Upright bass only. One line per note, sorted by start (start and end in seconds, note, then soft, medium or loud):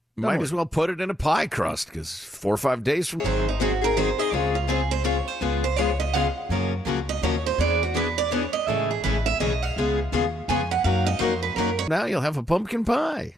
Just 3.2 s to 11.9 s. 3.24 4.11 G#1 medium
4.32 5.19 C#2 medium
5.41 6.28 C#2 medium
6.49 6.79 F#2 medium
6.85 7.17 C#2 medium
7.22 7.53 D#2 medium
7.58 8.45 E2 medium
8.67 8.96 A1 medium
9.04 9.35 A1 medium
9.40 9.71 B1 medium
9.76 10.05 C#2 medium
10.12 10.43 D#2 medium
10.48 10.79 F2 medium
10.84 11.14 F#2 loud
11.20 11.51 F2 medium
11.56 11.87 F#2 medium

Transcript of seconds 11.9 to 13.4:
now, you'll have a pumpkin pie.